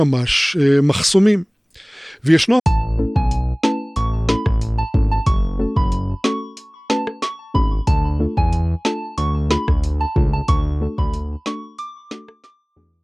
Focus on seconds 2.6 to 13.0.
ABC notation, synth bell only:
X:1
M:4/4
L:1/16
Q:1/4=92
K:A
V:1 name="Synth bell"
a z2 g2 z a2 c' z b z2 a z a | c' z2 b2 z c'2 z2 a z c' z b z | a z2 g2 z a2 c' z b z2 a z a | c' z2 b2 z c'2 d'3 z d'3 z |]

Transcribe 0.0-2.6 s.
ממש אה, מחסומים. וישנו